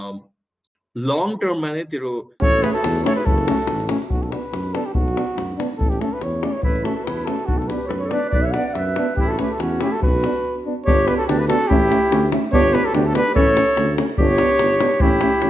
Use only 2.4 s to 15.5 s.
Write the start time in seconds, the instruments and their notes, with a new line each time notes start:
2.41 tuba A1, clarinet A4, trumpet C#5, davul low
2.62 euphonium A3, trombone C#4, clarinet G#4, trumpet B4, davul high
2.74 clarinet F#4, trumpet A4
2.84 tuba E2, davul high
2.96 davul high
3.04 euphonium A3, trombone C#4, clarinet A4, trumpet C#5, davul high
3.16 clarinet G#4, trumpet B4
3.26 tuba F#1, clarinet F#4, trumpet A4, davul low
3.38 davul high
3.48 euphonium A3, trombone C#4, davul high
3.59 davul high
3.67 tuba A1, davul high
3.80 davul high
3.89 euphonium A3, trombone C#4, davul high
4.02 davul high
4.10 tuba B1, trumpet F#4, davul low
4.23 trumpet A4, davul high
4.31 euphonium B3, trombone D4, trumpet B4, davul high
4.53 tuba F#2, davul high
4.74 euphonium B3, trombone D4, trumpet A4, davul high
4.86 trumpet G4
4.94 tuba B1, trumpet F#4, davul low
5.08 davul high
5.16 euphonium B3, trombone D4, davul high
5.37 tuba F#2, davul high
5.58 euphonium B3, trombone D4, davul high
5.77 tuba A1, trumpet A4, davul low
5.90 trumpet G4, davul high
6.00 euphonium A3, trombone C#4, trumpet A4, davul high
6.13 trumpet B4
6.21 tuba E2, trumpet C#5, davul high
6.42 euphonium A3, trombone C#4, trumpet D5, davul high
6.53 trumpet C#5
6.63 tuba A1, clarinet E4, trumpet B4, davul low
6.76 davul high
6.83 euphonium A3, trombone C#4, clarinet F#4, trumpet A4, davul high
6.95 clarinet F#4, trumpet A4, davul high
7.04 tuba E2, clarinet E4, trumpet B4, davul high
7.18 davul high
7.25 euphonium A3, trombone C#4, clarinet F#4, trumpet A4, davul high
7.40 davul high
7.46 tuba B1, clarinet D4, trumpet F#4, davul low
7.58 clarinet F#4, trumpet A4, davul high
7.68 euphonium B3, trombone D4, clarinet G4, trumpet B4, davul high
7.85 clarinet A4, trumpet B4 C#5
7.90 tuba F#2, clarinet F#4, davul high
8.00 trumpet C#5
8.04 clarinet A4
8.09 euphonium B3, trombone D4, trumpet D5, davul high
8.13 clarinet B4
8.30 tuba B1, clarinet B4, trumpet D5, davul low
8.42 clarinet C#5, trumpet E5, davul high
8.52 trombone D4, clarinet D5, trumpet F#5, davul high
8.56 euphonium B3
8.68 clarinet D5, trumpet F#5
8.74 tuba F#2, trumpet E5, davul high
8.79 clarinet B4
8.96 euphonium B3, trombone D4, davul high
9.16 tuba A1, trumpet G4, davul low
9.20 clarinet E4
9.26 clarinet G4, trumpet A4 B4
9.31 clarinet F#4
9.38 euphonium A3, trombone C#4, clarinet G4, trumpet B4, davul high
9.50 clarinet F#4, trumpet A4
9.59 tuba E2, clarinet C#4, trumpet F#4, davul high
9.81 euphonium A3, trombone C#4, clarinet E4, trumpet G4, davul high
9.92 clarinet F#4, trumpet A4
10.02 tuba B1, clarinet F#4, trumpet B4, davul low
10.23 euphonium B3, trombone D4, davul high
10.36 davul high
10.66 euphonium B3, trombone D4
10.85 tuba G1, euphonium B3, trombone D4, clarinet G4, trumpet C#5, davul low
11.07 euphonium B3, trombone D4, clarinet G4, trumpet B4, davul high
11.18 clarinet F#4, trumpet A4
11.27 tuba D2, euphonium B3, trombone D4, clarinet D4, trumpet G4, davul high
11.39 clarinet G4, trumpet B4
11.48 euphonium B3, trombone D4, clarinet F#4, trumpet A4, davul high
11.62 davul high
11.68 tuba A1, euphonium A3, trombone C#4, clarinet E4, trumpet G4, davul low
11.90 euphonium A3, trombone C#4, davul high
12.11 tuba D2, euphonium A3, trombone C#4, davul high
12.31 euphonium A3, trombone C#4, davul high
12.44 davul high
12.52 tuba G1, euphonium B3, trombone D4, clarinet G4, trumpet C#5, davul low
12.73 euphonium B3, trombone D4, clarinet G4, trumpet B4, davul high
12.85 clarinet F#4, trumpet A4
12.93 tuba D2, euphonium B3, trombone D4, clarinet D4, trumpet G4, davul high
13.06 clarinet F#4, trumpet A4
13.13 euphonium B3, trombone D4, clarinet G4, trumpet B4, davul high
13.27 davul high
13.34 tuba A1, euphonium A3, trombone C#4, clarinet A4, trumpet C#5, davul low
13.48 davul high
13.54 euphonium A3, trombone C#4, davul high
13.69 davul high
13.77 tuba D2, euphonium A3, trombone C#4, davul high
13.89 davul high
13.97 euphonium A3, trombone C#4, davul high
14.09 davul high
14.18 tuba G1, euphonium B3, trombone D4, clarinet G4, trumpet C#5, davul low
14.38 euphonium B3, trombone D4, davul high
14.59 tuba G1, euphonium B3, trombone D4, davul high
14.80 euphonium B3, trombone D4, davul high
14.91 davul high
15.00 tuba A1, euphonium A3, trombone C#4, clarinet E4, trumpet G4, davul low
15.21 euphonium A3, trombone C#4, davul high
15.42 tuba A1, euphonium A3, trombone C#4, davul high